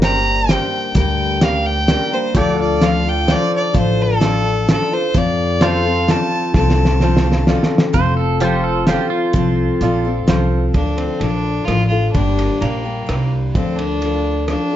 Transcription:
Already playing: G1
0.02 G3 A#3 D4 G4 A#4 C5 A#5, snare, closed hi-hat
0.48 G3 A#3 D4 G4 A#4 C5 G5, snare, closed hi-hat
0.95 D2 G2 D3 G3 A#3 D4 A#4 G5, kick, closed hi-hat
1.41 G3 A#3 D4 G4 A#4 D5 F5, snare, closed hi-hat
1.66 G5
1.88 G3 A#3 D4 G4 A#4 D5, snare, closed hi-hat
2.11 G3 A#3 D4 A#4 C5
2.35 D2 D3 F3 D4 F4 G4 A4 D5, kick, closed hi-hat
2.61 F4 D5
2.81 F3 D4 F4 A4 D5 F5, snare, closed hi-hat
3.04 D4 F4 A4
3.09 G5
3.27 F3 D4 F4 A4 C5, snare, closed hi-hat
3.32 D5
3.56 D5
3.73 A1 D3 F3 D4 F4 A4, kick, closed hi-hat
3.79 C5
4.01 A4
4.20 F3 D4 F4 A4 D5, snare, closed hi-hat
4.68 F3 D4 F4 A4 D5, snare, closed hi-hat
4.91 D4 F4 A4 C5
5.14 F2 F3 C4 F4 A4 D5, kick, closed hi-hat
5.61 F3 C4 F4 A4 C5 F5, snare, closed hi-hat
5.85 C4 F4 A4
6.08 F3 C4 F4 A4 D5 A5, snare, closed hi-hat
6.54 C2 F3 C4 F4 A4 A5, kick, snare
6.70 snare
6.85 snare
7.00 F3 C4 F4 A4 C5, snare
7.04 A4
7.17 snare
7.24 C4 F4 A4
7.32 snare
7.47 F3 C4 F4 A4 D5, snare
7.63 snare
7.78 snare
7.93 F1 F3 C4 F4 A4 C5, kick, closed hi-hat
8.17 A4
8.40 F3 C4 F4 G4 A4 C5, closed hi-hat
8.64 A4
8.87 F3 C4 F4 G4 A4 C5, snare, closed hi-hat
9.10 F4
9.33 C2 F3 C4 F4 A4, kick, closed hi-hat
9.81 A#1 F3 C4 F4 A4 D5, closed hi-hat
10.05 C4 F4 A4
10.27 C2 F3 C4 F4 A4 C5 F5, snare, closed hi-hat
10.74 D2 D3 F3 D4 F4 A4, kick, ride
10.98 C4, ride
11.20 A#1 F3 D4 F4, ride
11.24 A4
11.65 A1 F3 F4, cross-stick, ride
11.70 D4 F4 A4
11.88 F4 A4
11.93 D4 F4
12.12 G1 G2 D3 G3 A#3 D4, kick, ride
12.17 G4
12.39 ride
12.60 A#1 G3 A#3 D4 G4, ride
12.83 G3 A#3 D4 G4
13.06 C2 G3 A#3 D4 G4, cross-stick, ride
13.55 D2 D3 F3 C4 D4 F4 A4, kick, ride
13.77 D4, ride
14.01 F3 D4 F4 A4, ride
14.48 F3 D4 F4 A4, cross-stick, ride
14.71 A4

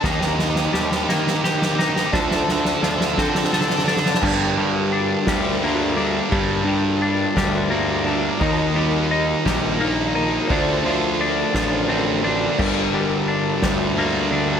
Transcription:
Already playing: G4
0.03 D#2 D#3 D#4 G4 D#5 A#5, kick, snare
0.10 D#4 G4
0.19 D#4 G4, snare
0.26 D#4 G4
0.34 D#4 G4
0.39 D#4 G4, snare
0.49 D#4 G4
0.56 D#4 G4, snare
0.65 D#4 G4
0.72 D#2 G3 D#4 G4, snare
0.81 D#4 G4
0.88 D#4 G4, snare
0.97 D#4 G4
1.04 D#4 G4
1.09 D#3 A#3 D#4 G4, snare
1.20 D#4 G4
1.27 D#4 G4, snare
1.35 D#4 G4
1.43 D#4 G4, snare
1.50 D#4 G4
1.58 D#4 G4, snare
1.66 D#4 G4
1.75 D#4 G4
1.79 D#4 G4, snare
1.90 D#4 G4
1.96 D#4 G4, snare
2.05 D#4 G4
2.12 D2 D3 D4 F4 A4 C5 D5 A5, kick, snare
2.20 D4 A4
2.28 D4 A4, snare
2.35 D4 A4
2.44 D4 A4
2.48 D4 A4, snare
2.60 D4 A4
2.65 D4 A4, snare
2.75 D4 A4
2.82 D2 F3 D4 A4, snare
2.89 D4 A4
2.97 D4 A4, snare
3.05 D4 A4
3.13 D4 A4
3.18 D3 C4 D4, kick, snare
3.22 A4
3.28 D4 A4
3.35 D4 A4, snare
3.44 D4 A4, snare
3.53 D4 A4, snare
3.59 D4 A4, snare
3.68 D4 A4, snare
3.75 D4 A4, snare
3.84 D4 A4, snare
3.88 D4 A4
3.97 D4 A4, snare
4.06 D4 A4, snare
4.14 D4 A4, snare
4.22 G2 D3 G3 G4 A#4 D5 A5, kick, crash
4.57 G2 D3 G3, ride
4.92 D4, ride
5.27 D2 G2 D3 G3, kick, snare, ride
5.61 G2 D3 G3 A#3, ride
5.96 G2 D3 G3 D4, ride
6.29 G2 D3 G3, kick, ride
6.64 G2 D3 G3, ride
7.02 D4, ride
7.35 D2 G2 D3 G3, kick, snare, ride
7.70 G2 D3 G3 A#3, ride
8.05 G2 D3 G3 D4, ride
8.40 D#2 D#3 A#3 D#4 D#5 A#5, kick, ride
8.75 D#3 G3 A#3 D#4, ride
9.11 D#4, ride
9.45 A#1 D#3 G3 A#3 D#4, kick, snare, ride
9.80 D#3 A#3 D#4, ride
10.15 D#3 A#3 D#4, ride
10.47 D2 D3 A3 D4 F4 C5 D5 A5, kick, ride
10.51 D3
10.84 D3 F3 A3 D4, ride
11.20 D4, ride
11.54 A1 D3 F3 A3 D4, kick, snare, ride
11.88 D3 A3 C4 D4, ride
12.24 D3 A3 D4, ride
12.59 G1 G2 D3 G3 G4 A#4, kick, crash
12.94 G2 D3 G3, ride
13.28 D4, ride
13.62 D2 G2 D3 G3, kick, snare, ride
13.97 G2 D3 G3 A#3, ride
14.32 G2 D3 G3 D4, ride

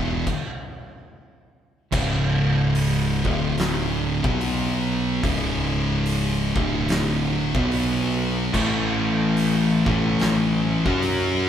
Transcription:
Already playing: E1 E2 B2 E3
0.27 kick, crash
1.92 C#1 C#2 G#2 C#3, kick, crash
2.75 open hi-hat
3.24 D1 D2 A2 D3, kick
3.58 snare, open hi-hat
4.24 B1 B2 F#3 B3, kick
4.41 open hi-hat
5.23 C#1 C#2 G#2 C#3, kick, open hi-hat
6.06 open hi-hat
6.56 D1 D2 A2 D3, kick
6.88 snare, open hi-hat
7.55 B1 B2 F#3 B3, kick
7.71 open hi-hat
8.53 A1 A2 E3 A3, kick, crash
9.37 open hi-hat
9.86 A1 A2 E3 A3, kick
10.19 snare, open hi-hat
10.86 F#2 F#3 C#4 F#4, kick
11.02 open hi-hat

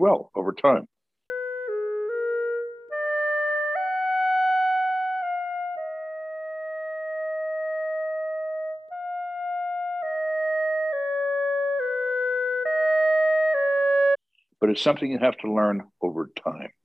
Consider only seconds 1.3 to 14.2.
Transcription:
Already playing: B4
1.68 G#4
2.09 A#4
2.92 D5
3.76 F#5
5.23 F5
5.77 D#5
8.92 F5
10.03 D#5
10.93 C#5
11.80 B4
12.66 D#5
13.54 C#5

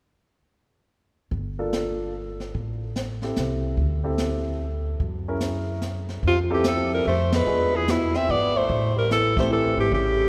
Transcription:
1.31 G1, brush sweep, kick
1.59 A#3 D4 F4 A4
1.73 snare, hi-hat pedal
2.40 snare
2.54 A1, brush sweep, kick
2.96 snare, hi-hat pedal
3.22 C4 E4 G4 A4, snare
3.36 C2, snare, hi-hat pedal
3.77 D2, brush sweep, kick
4.04 C4 E4 G4 A4
4.18 snare, hi-hat pedal
5.00 F#2, brush sweep, kick
5.28 C#4 E4 G#4 A#4
5.40 snare, hi-hat pedal
5.81 snare, hi-hat pedal
6.09 snare
6.23 F2 C3, brush sweep, kick
6.28 F4
6.50 E3 C4 E4 G4 A4
6.54 G4
6.64 F3, snare, hi-hat pedal
6.68 A4
6.93 G3 A#4
7.05 F2 A3 C5
7.32 G#3 B4, snare, ride
7.46 E2 B3 D4 F4 G#4, brush sweep
7.75 E3 G#4
7.88 B2 E4, snare, hi-hat pedal
8.14 C4 E5, snare
8.29 G#1 B3 D5
8.56 A3 C5
8.69 A1, brush sweep, kick
8.95 G3 A#4
9.10 E3 A4, snare, hi-hat pedal
9.36 A3 C4 E4 G4, kick, snare
9.40 C5
9.50 E3 A4
9.77 G#1 E3 G4
9.91 A1 C#3 G4, brush sweep, kick

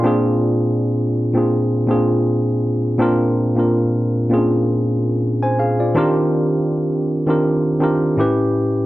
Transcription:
Already playing: D5
0.03 A#2 C4 D4 F4 G#4
1.34 A#2 C4 D4 F4 G#4
1.87 A#2 C4 D4 F4 G#4
2.98 A#2 C4 D4 F4 A#4
3.56 A#2 C4 D4 F4 A#4
4.30 A#2 C4 C#4 F4 G#4
4.38 D4
5.43 C5 G#5
5.59 G#4 F5
5.80 F4 D5
5.95 D#3 C4 D4 F4 G4 A#4
7.27 D#3 C4 D4 F4 G4 A#4
7.80 D#3 C4 D4 F4 G4 A#4
8.17 A2 C#4 E4 G4 B4

